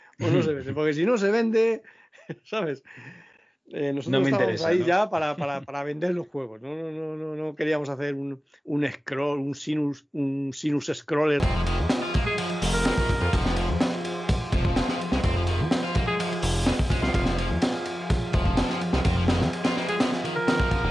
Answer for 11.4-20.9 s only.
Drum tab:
RD |x-x-x-x-xx--x-x-|x-x-x-x-x-x-x-x-|x-x-x-x-xx--x-x-|x-x-x-x-x-x-x-x-|
HH |----------o-----|----------------|----------o-----|----------------|
SD |----o-------o---|-o--o-------oo-o|----o-------o--o|-o--o-------oo-o|
BD |o-----o------oo-|o-------o-oo----|o-----o------oo-|o-------o-oo----|

RD |x-x-xx-xx-x-x-x-|
HH |----------------|
SD |--oo-oo-oo--o---|
BD |o------------oo-|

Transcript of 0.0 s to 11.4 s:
o no se vende? Porque si no se vende, ¿sabes? Eh, nosotros no estábamos ahí ya para, para, para, vender los juegos. No, no, no, no, no queríamos hacer un, un, scroll, un sinus, un sinus scroller